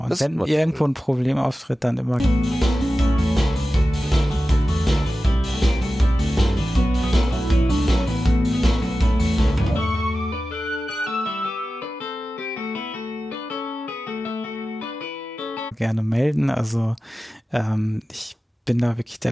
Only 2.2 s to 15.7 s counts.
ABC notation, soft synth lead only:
X:1
M:4/4
L:1/8
Q:1/4=160
K:A
V:1 name="Soft synth lead"
B,3 C C3 z | z8 | z8 | B,3 E2 D C B,- |
B,6 z2 | c'2 d'2 f'2 f' e'- | e'3 z4 z | z8 |
z8 |]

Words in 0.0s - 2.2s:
Und Das wenn irgendwo ein Problem auftritt, dann immer